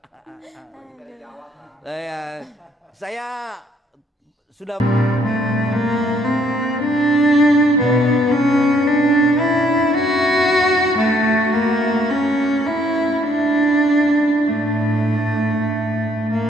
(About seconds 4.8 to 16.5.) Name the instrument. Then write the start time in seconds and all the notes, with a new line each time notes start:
cello
Already playing: A#2 G3
5.25 A3
5.73 A#3
6.25 C4
6.78 D4
7.79 B2 B3
8.31 C#4
8.87 D4
9.40 E4
9.94 F#4
10.98 A3
11.54 A#3
12.10 C#4
12.66 E4
13.23 D4
14.49 A2 A3
16.31 A#3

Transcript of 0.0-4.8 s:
saya, saya sudah